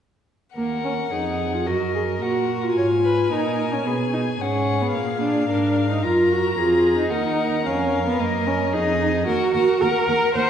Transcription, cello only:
0.56 D#2
1.12 F2
1.67 F#2
2.22 A#2
2.77 G#2
3.31 A#2
3.86 B2
4.40 G#2
4.95 A#2
5.48 G#2
6.03 F#2
6.57 F2
7.11 D#2
7.66 F2
8.20 F#2
8.73 F2
9.27 D#2
9.54 D#2
9.82 D#2
10.08 D#2
10.35 D#2

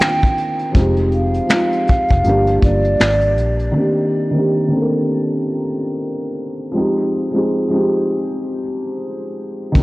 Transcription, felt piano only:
Already playing: D#3 A#3 C4 D4 F4 A#4
0.72 F3 G#3 C4
0.77 D#4 G4
1.47 F3 G#3 C4
1.52 D#4 F4
2.22 F3 G3 A#3
2.27 D4 G4
2.59 F3 G3 A#3
2.65 D4 G4
3.72 D#3 A#3 C4
3.77 D4 G4
4.31 D#3 A#3 C4
4.36 D4 G4
4.68 D#3 A#3 C4
4.74 D4 A4
4.82 A#4
6.72 F3 G#3 C4
6.77 D#4 G4
7.31 F3 G#3 C4
7.36 D#4 G#4
7.68 F3 G#3 C4
7.74 D#4 G4
9.72 D#3 A#3 C4
9.77 D4 G4

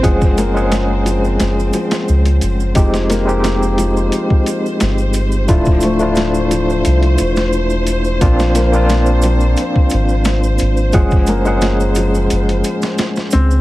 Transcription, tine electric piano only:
0.03 G#3 C#4 G#4 F#5
0.54 G#3 C#4 G#4 F#5
2.75 G#3 C4 D#4 G4
3.26 G#3 C4 D#4 G4
5.48 A3 D4 E4 F4
5.99 A3 D4 E4 F4
8.21 A#3 C4 D4 F4
8.72 A#3 C4 D4 F4
10.93 G#3 C#4 G#4 F#5
11.45 G#3 C#4 G#4 F#5

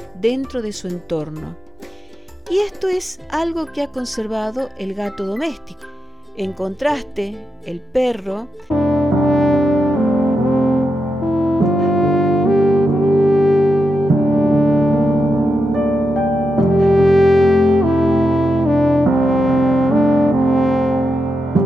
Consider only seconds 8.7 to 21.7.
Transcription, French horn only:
8.72 D4
9.13 D4
9.96 C4
10.39 C4
11.22 E4
11.62 F4
12.46 G4
12.88 G4
14.11 D4
16.59 G4
17.84 E4
18.66 D4
19.08 C4
19.92 D4
20.34 C4
21.57 G4

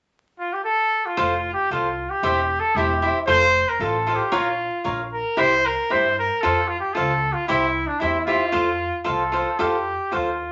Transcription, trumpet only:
0.39 F4
0.53 G4
0.64 A4
1.06 F4
1.54 G4
1.72 F4
2.10 G4
2.60 A4
2.76 G4
3.27 C5
3.69 A#4
3.81 A4
4.16 G4
4.34 F4
5.13 A#4
5.39 C5
5.66 A#4
5.92 C5
6.19 A#4
6.41 A4
6.68 F4
6.80 G4
6.94 A4
7.33 F4
7.47 E4
7.87 D4
8.00 E4
8.25 F4
9.08 A4
9.59 G4
10.15 F4

